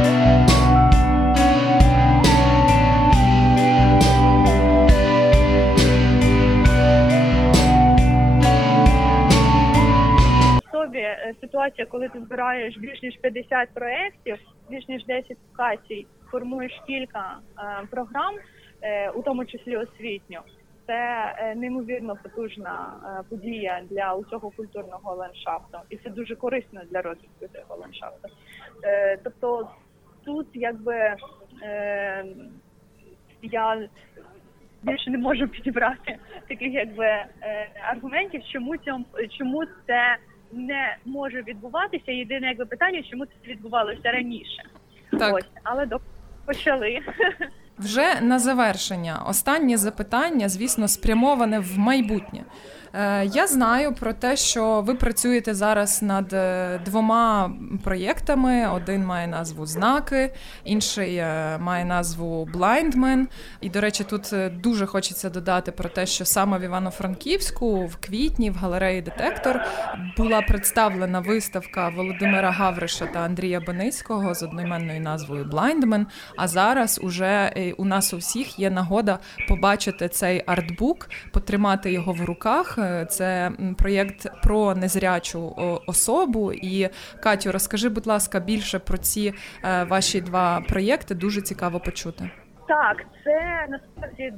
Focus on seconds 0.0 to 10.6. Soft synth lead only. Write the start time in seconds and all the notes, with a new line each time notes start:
0.08 E5
0.52 F#5
1.39 F#5
1.83 G5
2.19 B5
2.26 A5
3.14 G5
4.47 E5
4.91 D5
6.67 D5
7.11 E5
7.56 F#5
8.44 F#5
8.89 G5
9.33 A5
9.77 B5